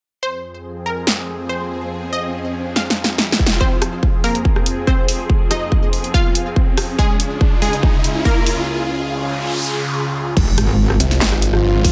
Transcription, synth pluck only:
0, 0, Header, 1, 2, 480
1, 0, Start_track
1, 0, Key_signature, -4, "minor"
1, 0, Tempo, 422535
1, 256, Time_signature, 4, 2, 24, 8
1, 13535, End_track
2, 0, Start_track
2, 0, Title_t, "Synth pluck"
2, 0, Program_c, 0, 84
2, 256, Note_on_c, 0, 72, 88
2, 885, Note_off_c, 0, 72, 0
2, 976, Note_on_c, 0, 70, 91
2, 1605, Note_off_c, 0, 70, 0
2, 1697, Note_on_c, 0, 72, 89
2, 2325, Note_off_c, 0, 72, 0
2, 2416, Note_on_c, 0, 75, 90
2, 3045, Note_off_c, 0, 75, 0
2, 3135, Note_on_c, 0, 77, 86
2, 4004, Note_off_c, 0, 77, 0
2, 4096, Note_on_c, 0, 60, 73
2, 4096, Note_on_c, 0, 72, 90
2, 4725, Note_off_c, 0, 60, 0
2, 4725, Note_off_c, 0, 72, 0
2, 4816, Note_on_c, 0, 58, 74
2, 4816, Note_on_c, 0, 70, 94
2, 5445, Note_off_c, 0, 58, 0
2, 5445, Note_off_c, 0, 70, 0
2, 5537, Note_on_c, 0, 60, 72
2, 5537, Note_on_c, 0, 72, 91
2, 6165, Note_off_c, 0, 72, 0
2, 6166, Note_off_c, 0, 60, 0
2, 6256, Note_on_c, 0, 63, 77
2, 6256, Note_on_c, 0, 75, 94
2, 6885, Note_off_c, 0, 63, 0
2, 6885, Note_off_c, 0, 75, 0
2, 6977, Note_on_c, 0, 65, 75
2, 6977, Note_on_c, 0, 77, 96
2, 7845, Note_off_c, 0, 65, 0
2, 7845, Note_off_c, 0, 77, 0
2, 7936, Note_on_c, 0, 68, 93
2, 7937, Note_on_c, 0, 56, 73
2, 8565, Note_off_c, 0, 56, 0
2, 8565, Note_off_c, 0, 68, 0
2, 8655, Note_on_c, 0, 56, 77
2, 8656, Note_on_c, 0, 68, 99
2, 9284, Note_off_c, 0, 56, 0
2, 9285, Note_off_c, 0, 68, 0
2, 9375, Note_on_c, 0, 58, 76
2, 9375, Note_on_c, 0, 70, 99
2, 9856, Note_off_c, 0, 58, 0
2, 9856, Note_off_c, 0, 70, 0
2, 13535, End_track
0, 0, End_of_file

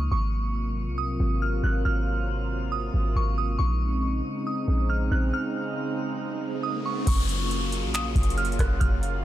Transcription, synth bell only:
0, 0, Header, 1, 2, 480
1, 0, Start_track
1, 0, Tempo, 434783
1, 126, Time_signature, 4, 2, 24, 8
1, 10201, End_track
2, 0, Start_track
2, 0, Title_t, "Synth bell"
2, 0, Program_c, 0, 98
2, 0, Note_on_c, 0, 85, 81
2, 115, Note_off_c, 0, 85, 0
2, 127, Note_on_c, 0, 85, 84
2, 1043, Note_off_c, 0, 85, 0
2, 1081, Note_on_c, 0, 87, 85
2, 1535, Note_off_c, 0, 87, 0
2, 1568, Note_on_c, 0, 89, 82
2, 1795, Note_off_c, 0, 89, 0
2, 1807, Note_on_c, 0, 90, 73
2, 2035, Note_off_c, 0, 90, 0
2, 2044, Note_on_c, 0, 89, 96
2, 2961, Note_off_c, 0, 89, 0
2, 3001, Note_on_c, 0, 87, 88
2, 3455, Note_off_c, 0, 87, 0
2, 3493, Note_on_c, 0, 85, 84
2, 3718, Note_off_c, 0, 85, 0
2, 3729, Note_on_c, 0, 87, 75
2, 3956, Note_off_c, 0, 87, 0
2, 3959, Note_on_c, 0, 85, 103
2, 4878, Note_off_c, 0, 85, 0
2, 4931, Note_on_c, 0, 87, 71
2, 5380, Note_off_c, 0, 87, 0
2, 5405, Note_on_c, 0, 89, 73
2, 5633, Note_off_c, 0, 89, 0
2, 5648, Note_on_c, 0, 90, 78
2, 5875, Note_off_c, 0, 90, 0
2, 5890, Note_on_c, 0, 89, 100
2, 7284, Note_off_c, 0, 89, 0
2, 7323, Note_on_c, 0, 87, 83
2, 7553, Note_off_c, 0, 87, 0
2, 7569, Note_on_c, 0, 85, 86
2, 7796, Note_off_c, 0, 85, 0
2, 7815, Note_on_c, 0, 85, 98
2, 8726, Note_off_c, 0, 85, 0
2, 8769, Note_on_c, 0, 87, 94
2, 9219, Note_off_c, 0, 87, 0
2, 9248, Note_on_c, 0, 89, 96
2, 9475, Note_off_c, 0, 89, 0
2, 9486, Note_on_c, 0, 90, 81
2, 9714, Note_off_c, 0, 90, 0
2, 9720, Note_on_c, 0, 89, 105
2, 10201, Note_off_c, 0, 89, 0
2, 10201, End_track
0, 0, End_of_file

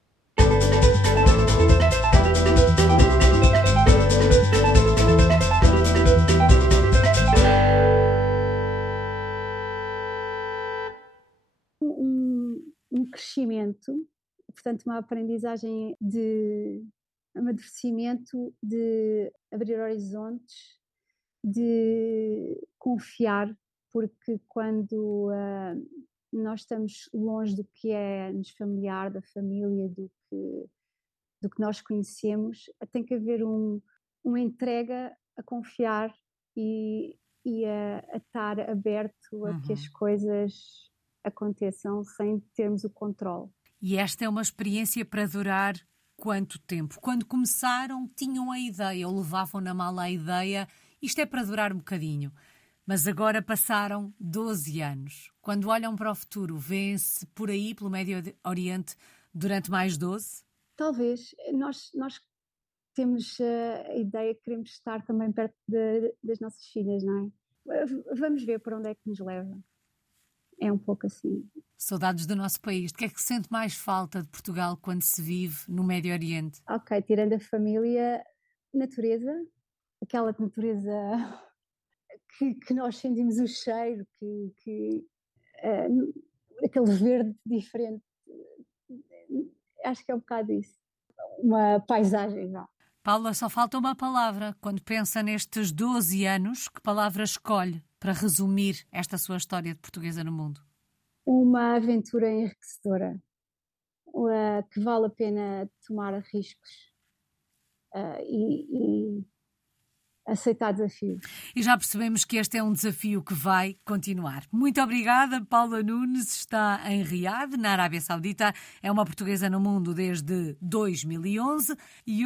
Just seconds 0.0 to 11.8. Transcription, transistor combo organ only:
0, 0, Header, 1, 2, 480
1, 0, Start_track
1, 0, Key_signature, 1, "major"
1, 0, Tempo, 435730
1, 422, Time_signature, 4, 2, 24, 8
1, 13015, End_track
2, 0, Start_track
2, 0, Title_t, "Transistor combo organ"
2, 0, Program_c, 0, 18
2, 436, Note_on_c, 0, 79, 56
2, 440, Note_on_c, 0, 71, 61
2, 440, Note_on_c, 0, 81, 66
2, 1356, Note_on_c, 0, 76, 57
2, 1367, Note_on_c, 0, 72, 61
2, 1379, Note_off_c, 0, 79, 0
2, 1381, Note_off_c, 0, 71, 0
2, 2326, Note_off_c, 0, 72, 0
2, 2328, Note_on_c, 0, 71, 64
2, 2333, Note_off_c, 0, 81, 0
2, 2334, Note_on_c, 0, 79, 73
2, 3272, Note_off_c, 0, 76, 0
2, 3288, Note_off_c, 0, 71, 0
2, 3291, Note_off_c, 0, 79, 0
2, 3316, Note_on_c, 0, 79, 78
2, 3317, Note_on_c, 0, 76, 59
2, 3319, Note_on_c, 0, 72, 59
2, 4264, Note_off_c, 0, 76, 0
2, 4265, Note_off_c, 0, 72, 0
2, 4267, Note_on_c, 0, 81, 74
2, 4268, Note_on_c, 0, 71, 62
2, 5217, Note_off_c, 0, 79, 0
2, 5221, Note_off_c, 0, 71, 0
2, 5221, Note_off_c, 0, 81, 0
2, 5233, Note_on_c, 0, 76, 55
2, 5247, Note_on_c, 0, 81, 69
2, 5255, Note_on_c, 0, 72, 67
2, 6171, Note_on_c, 0, 71, 65
2, 6191, Note_on_c, 0, 79, 74
2, 6192, Note_off_c, 0, 81, 0
2, 6196, Note_off_c, 0, 72, 0
2, 7135, Note_off_c, 0, 71, 0
2, 7143, Note_on_c, 0, 72, 65
2, 8082, Note_off_c, 0, 79, 0
2, 8088, Note_off_c, 0, 76, 0
2, 8093, Note_on_c, 0, 71, 57
2, 8096, Note_on_c, 0, 79, 70
2, 8100, Note_off_c, 0, 72, 0
2, 8103, Note_on_c, 0, 69, 63
2, 11974, Note_off_c, 0, 71, 0
2, 11976, Note_off_c, 0, 79, 0
2, 11984, Note_off_c, 0, 69, 0
2, 13015, End_track
0, 0, End_of_file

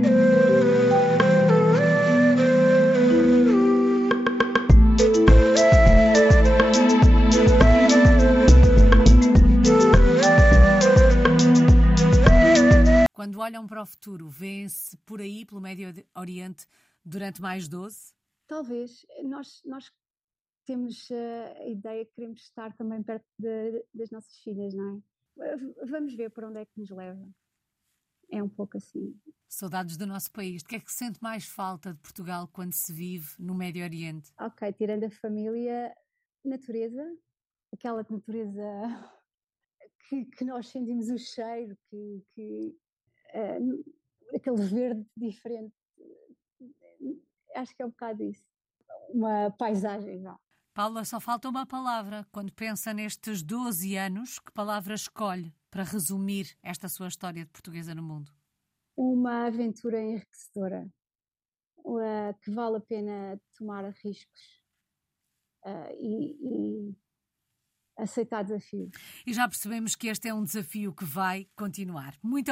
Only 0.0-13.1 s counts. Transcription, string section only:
0, 0, Header, 1, 2, 480
1, 0, Start_track
1, 0, Key_signature, 0, "minor"
1, 0, Tempo, 582524
1, 29, Time_signature, 4, 2, 24, 8
1, 10764, End_track
2, 0, Start_track
2, 0, Title_t, "String section"
2, 0, Program_c, 0, 48
2, 29, Note_on_c, 0, 52, 78
2, 31, Note_on_c, 0, 47, 72
2, 1931, Note_off_c, 0, 47, 0
2, 1953, Note_on_c, 0, 57, 69
2, 2880, Note_off_c, 0, 52, 0
2, 2901, Note_off_c, 0, 57, 0
2, 3873, Note_on_c, 0, 64, 80
2, 3874, Note_on_c, 0, 69, 93
2, 3875, Note_on_c, 0, 57, 81
2, 7678, Note_off_c, 0, 64, 0
2, 7678, Note_off_c, 0, 69, 0
2, 7679, Note_off_c, 0, 57, 0
2, 7708, Note_on_c, 0, 52, 91
2, 7710, Note_on_c, 0, 59, 80
2, 10764, Note_off_c, 0, 52, 0
2, 10764, Note_off_c, 0, 59, 0
2, 10764, End_track
0, 0, End_of_file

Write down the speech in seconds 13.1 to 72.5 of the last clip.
Quando olham para o futuro, vêem-se por aí, pelo Médio Oriente, durante mais 12? Talvez. Nós, nós temos eh, a ideia que queremos estar também perto de, das nossas filhas, não é? Vamos ver para onde é que nos leva é um pouco assim. Saudades do nosso país. De que é que se sente mais falta de Portugal quando se vive no Médio Oriente? Ok, tirando a família, natureza, aquela natureza que, que nós sentimos o cheiro, que, que uh, aquele verde diferente. Acho que é um bocado isso. Uma paisagem, não. Paula, só falta uma palavra. Quando pensa nestes 12 anos, que palavra escolhe para resumir esta sua história de portuguesa no mundo? Uma aventura enriquecedora, que vale a pena tomar riscos e, e aceitar desafios. E já percebemos que este é um desafio que vai continuar. Muito